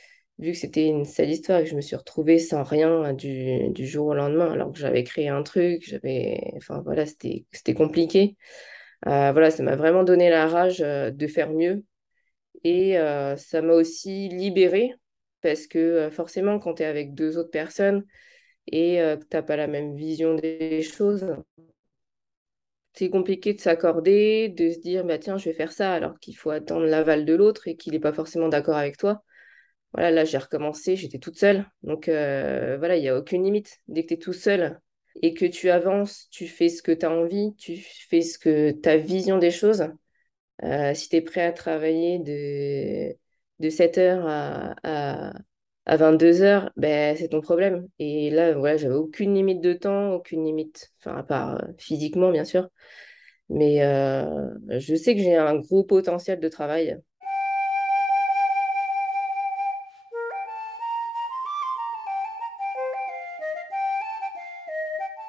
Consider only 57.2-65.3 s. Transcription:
\new Staff \with { instrumentName = "Flute" } { \time 4/4 \key c \dorian \tempo 4 = 90 g''2.~ g''8 r8 | \key bes \major bes'16 g''16 a''8 bes''8 bes''16 c'''16 d'''16 c'''16 bes''16 a''16 g''16 a''16 bes''16 g''16 | c''16 g''16 f''8 ees''16 f''16 g''8 a''16 g''16 f''8 ees''8 g''16 a''16 | }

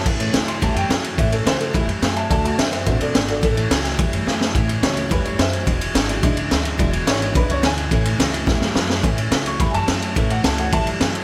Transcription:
<<
  \new Staff \with { instrumentName = "Upright piano" } { \time 4/4 \key a \major \tempo 4 = 214 << { r4. c'''8 a''8 <fis'' g''>4. | e''8 a'8 c''8 a'8 e'8 r4 <gis'' a''>8 | a''8 a''8 e''8 e''8 e''8 d''8 d''8 d''8 | a'2. r4 |
r4 cis''4 b'8 cis''8 e''4~ | e''2 r2 | r4 cis''4 b'8 cis''8 gis''4~ | gis''2 r2 |
r4. cis'''8 b''8 <gis'' a''>4.~ | <gis'' a''>8 fis''8 a''8 fis''8 a''2 | } \\ { r1 | r2. r8 e''8 | e''8 e''8 c''8 c''8 c''8 a'8 a'8 a'8 | r1 |
r2. c''4 | r1 | r1 | r1 |
r1 | r2 e''2 | } >> }
  \new Staff \with { instrumentName = "Upright piano" } { \time 4/4 \key a \major r8 <e a cis'>4. <e a cis'>8 r4. | <e a cis'>4. r2 r8 | <fis a d'>1 | r8 <e a cis'>2.~ <e a cis'>8~ |
<e a cis'>8 r4 <e a cis'>4. r4 | r4. <fis gis d'>8 r2 | <fis gis d'>1 | <e a cis'>8 r4. <e a cis'>8 r4. |
<e a cis'>1 | <e a cis'>8 r4 <e a cis'>8 r2 | }
  \new Staff \with { instrumentName = "Steel-string acoustic guitar" } { \time 4/4 \key a \major <a, e a cis' e'>8 <a cis' e'>8 <e a cis' e'>8 <a cis' e'>8 <a, e a cis' e'>8 <a cis' e'>8 <e a cis' e'>8 <a cis' e'>8 | <a, e a cis' e'>8 <a cis' e'>8 <e a cis' e'>8 <a cis' e'>8 <a, e a cis' e'>8 <a cis' e'>8 <e a cis' e'>8 <a cis' e'>8 | <d a d' fis'>8 <a d' fis'>8 <d a d' fis'>8 <a d' fis'>8 <d a d' fis'>8 <a d' fis'>8 <d a d' fis'>8 <a d' fis'>8 | <a, e a cis' e'>8 <a cis' e'>8 <e a cis' e'>8 <a cis' e'>8 <a, e a cis' e'>8 <a cis' e'>8 <e a cis' e'>8 <a cis' e'>8 |
<a, e a cis' e'>8 <a cis' e'>8 <e a cis' e'>8 <a cis' e'>8 <a, e a cis' e'>8 <a cis' e'>8 <e a cis' e'>8 <a cis' e'>8 | <e, b, e gis d' e'>8 <e gis d' e'>8 <e gis d' e'>8 <e gis d' e'>8 <e, b, e gis d' e'>8 <e gis d' e'>8 <e gis d' e'>8 <e gis d' e'>8 | <e, b, e gis d' e'>8 <e gis d' e'>8 <e gis d' e'>8 <e gis d' e'>8 <e, b, e gis d' e'>8 <e gis d' e'>8 <e gis d' e'>8 <e gis d' e'>8 | <a, e a cis' e'>8 <a cis' e'>8 <e a cis' e'>8 <a cis' e'>8 <a, e a cis' e'>8 <a cis' e'>8 <e a e'>8 <a cis' e'>8 |
<a, e a cis' e'>8 <a cis' e'>8 <e a cis' e'>8 <a cis' e'>8 <a, e a cis' e'>8 <a cis' e'>8 <e a cis' e'>8 <a cis' e'>8 | <a, e a cis' e'>8 <a cis' e'>8 <e a cis' e'>8 <a cis' e'>8 <a, e a cis' e'>8 <a cis' e'>8 <e a cis' e'>8 <a cis' e'>8 | }
  \new Staff \with { instrumentName = "Clean electric guitar" } { \clef bass \time 4/4 \key a \major <a, e>4 <a, fis>4 <a, g>4 <a, fis>4 | <a, e>4 <a, fis>4 <a, g>4 <a, fis>4 | <d a>4 <d b>4 <d c'>4 <d b>4 | <a, e>4 <a, fis>4 <a, g>4 <a, fis>4 |
<a, e>4 <a, fis>4 <a, g>4 <a, fis>4 | <e, b,>4 <e, cis>4 <e, d>4 <e, cis>4 | <e, b,>4 <e, cis>4 <e, d>4 <e, cis>4 | <a, e>4 <a, fis>4 <a, g>4 <a, fis>4 |
<a, e>4 <a, fis>4 <a, g>4 <a, fis>4 | <a, e>4 <a, fis>4 <a, g>4 <a, fis>4 | }
  \new Staff \with { instrumentName = "Upright bass" } { \clef bass \time 4/4 \key a \major a,,4 cis,4 e,8 fis,8 fis,4 | a,,4 cis,4 e,8 fis,8 fis,4 | d,4 fis,4 a,8 b,8 gis,,4 | a,,4 cis,4 e,8 fis,8 fis,4 |
a,,4 cis,4 e,8 fis,8 fis,4 | e,,4 gis,,4 b,,8 cis,8 d,4 | e,,4 gis,,4 b,,8 cis,8 d,4 | a,,4 cis,4 e,8 fis,8 fis,4 |
a,,4 cis,4 e,8 fis,8 fis,4 | a,,4 cis,4 e,8 fis,8 fis,4 | }
  \new DrumStaff \with { instrumentName = "Drums" } \drummode { \time 4/4 <cymc bd>8 cymr8 <cymr sn>8 cymr8 <bd cymr>8 cymr8 <cymr sn>8 cymr8 | <bd cymr>8 cymr8 <cymr sn>8 cymr8 <bd cymr>8 cymr8 <cymr sn>8 cymr8 | <bd cymr>8 cymr8 <cymr sn>8 cymr8 <bd cymr>8 cymr8 <cymr sn>8 cymr8 | <bd cymr>8 cymr8 <cymr sn>8 cymr8 <bd cymr>8 cymr8 sn8 sn8 |
<bd cymr>8 cymr8 <cymr sn>8 cymr8 <bd cymr>8 cymr8 <cymr sn>8 cymr8 | <bd cymr>8 cymr8 <cymr sn>8 cymr8 <bd cymr>8 cymr8 <cymr sn>8 cymr8 | <bd cymr>8 cymr8 <cymr sn>8 cymr8 <bd cymr>8 cymr8 <cymr sn>8 cymr8 | <bd cymr>8 cymr8 <cymr sn>8 cymr8 <bd sn>8 sn8 sn8 sn8 |
<bd cymr>8 cymr8 <cymr sn>8 cymr8 <bd cymr>8 cymr8 <cymr sn>8 cymr8 | <bd cymr>8 cymr8 <cymr sn>8 cymr8 <bd cymr>8 cymr8 <cymr sn>8 cymr8 | }
>>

